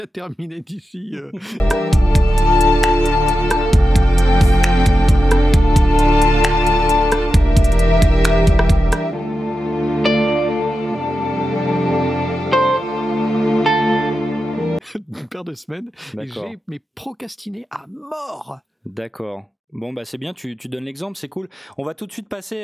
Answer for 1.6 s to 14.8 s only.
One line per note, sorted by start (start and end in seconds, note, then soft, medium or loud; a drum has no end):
1.60 1.91 E3 medium
1.60 1.91 G3 medium
1.60 3.69 D4 medium
1.60 1.91 E4 medium
1.60 1.91 G4 medium
1.60 1.91 A#4 medium
1.60 5.50 D5 medium
1.60 1.91 E5 loud
1.70 cross-stick medium
1.70 closed hi-hat medium
1.92 2.14 D1 loud
1.92 3.71 D3 medium
1.92 7.30 A3 medium
1.92 3.71 F4 medium
1.92 5.50 F4 medium
1.92 7.30 A4 medium
1.92 3.71 A5 loud
1.92 kick loud
1.92 closed hi-hat medium
2.15 3.69 D1 loud
2.15 kick loud
2.15 closed hi-hat medium
2.38 closed hi-hat medium
2.61 closed hi-hat medium
2.83 finger snap loud
2.83 closed hi-hat medium
3.06 closed hi-hat medium
3.28 closed hi-hat medium
3.51 cross-stick medium
3.51 closed hi-hat medium
3.73 3.95 F1 loud
3.73 5.52 F3 loud
3.73 5.52 C4 medium
3.73 9.11 D4 medium
3.73 5.52 G5 loud
3.73 kick loud
3.73 closed hi-hat medium
3.96 4.39 F1 loud
3.96 kick medium
3.96 closed hi-hat medium
4.18 closed hi-hat medium
4.41 4.84 F1 loud
4.41 kick medium
4.41 open hi-hat medium
4.64 finger snap loud
4.64 closed hi-hat medium
4.86 5.08 F1 loud
4.86 kick medium
4.86 closed hi-hat medium
5.09 5.52 F1 loud
5.09 kick medium
5.09 closed hi-hat medium
5.31 cross-stick medium
5.31 closed hi-hat medium
5.54 5.75 D1 loud
5.54 7.32 D3 medium
5.54 7.32 F4 medium
5.54 7.32 D5 loud
5.54 7.32 A5 loud
5.54 kick loud
5.54 closed hi-hat medium
5.76 7.30 D1 loud
5.76 kick loud
5.76 closed hi-hat medium
5.99 closed hi-hat medium
6.22 closed hi-hat medium
6.44 finger snap loud
6.44 closed hi-hat medium
6.67 closed hi-hat medium
6.89 closed hi-hat medium
7.12 cross-stick medium
7.12 closed hi-hat medium
7.34 7.56 E1 loud
7.34 9.13 E3 medium
7.34 9.13 G3 medium
7.34 9.13 E4 medium
7.34 9.13 G4 medium
7.34 9.13 A#4 medium
7.34 9.13 D5 medium
7.34 9.13 E5 loud
7.34 kick loud
7.34 closed hi-hat medium
7.57 8.00 E1 loud
7.57 kick loud
7.57 closed hi-hat medium
7.64 closed hi-hat medium
7.72 closed hi-hat soft
7.79 closed hi-hat medium
8.02 8.45 E1 loud
8.02 kick loud
8.02 closed hi-hat medium
8.25 finger snap loud
8.25 closed hi-hat medium
8.47 8.69 E1 loud
8.47 kick medium
8.47 closed hi-hat medium
8.59 cross-stick loud
8.69 8.91 E1 loud
8.69 kick medium
8.69 closed hi-hat medium
8.92 cross-stick medium
8.92 closed hi-hat medium
9.14 10.93 D2 medium
9.14 10.93 D3 medium
9.14 12.72 A3 medium
9.14 10.93 A3 medium
9.14 14.52 F4 medium
9.14 10.93 F4 medium
9.14 14.52 A4 medium
9.14 14.52 D5 medium
10.05 10.48 D5 medium
10.95 12.74 F2 medium
10.95 12.74 C3 medium
10.95 12.74 G3 medium
10.95 12.74 D4 medium
12.53 12.74 C5 medium
12.75 14.54 D2 medium
12.75 14.54 D3 medium
12.75 14.54 A3 medium
12.75 14.54 F4 medium
13.66 14.08 A4 medium
14.56 14.79 E2 medium
14.56 14.79 E3 medium
14.56 14.79 G3 medium
14.56 14.79 D4 medium
14.56 14.79 G4 medium
14.56 14.79 A#4 medium
14.56 14.79 E5 medium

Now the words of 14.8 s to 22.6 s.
une paire de semaines. J'ai mais procrastiné à mort. D'accord. Bon bah c'est bien, tu, tu donnes l'exemple, c'est cool. On va tout de suite passer